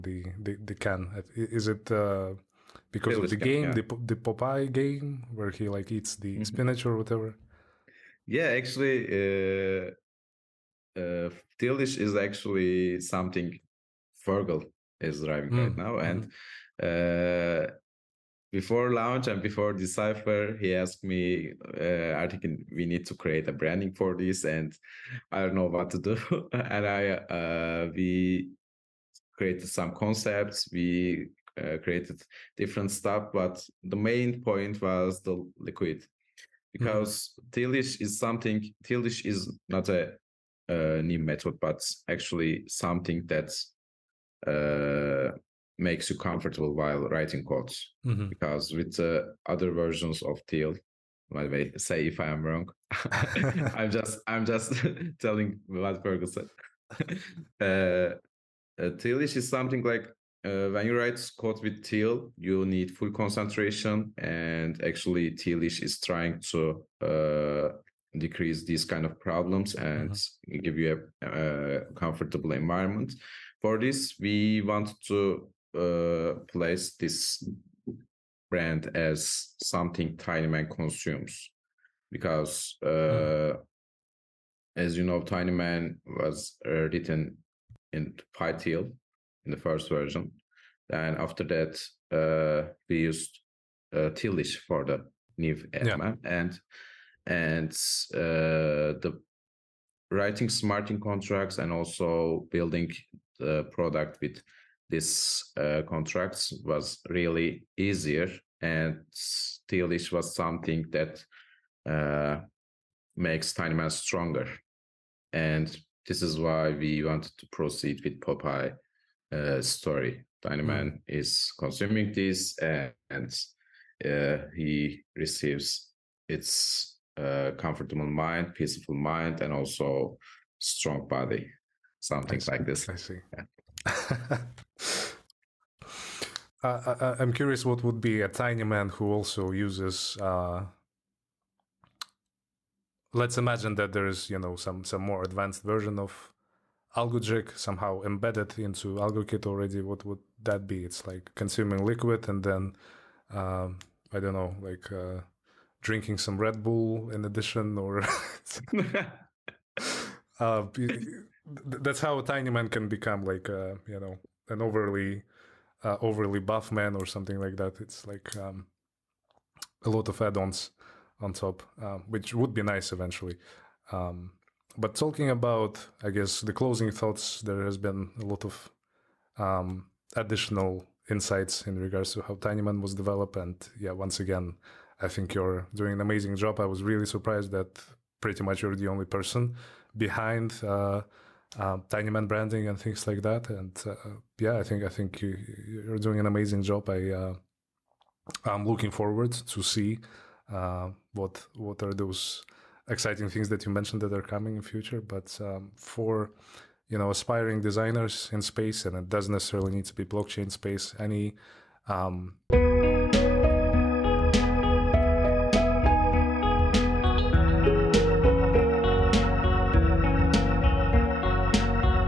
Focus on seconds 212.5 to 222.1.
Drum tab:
SD |----o-------o---|----o-------o---|----o-------o---|----o-------o---|
FT |o-----o-o--o--o-|o-----o-o--o--o-|o-----o-o--o--o-|o--o--o-o-----o-|
BD |o-----o---------|o-----o---------|o-----o---------|o-----o-o-----o-|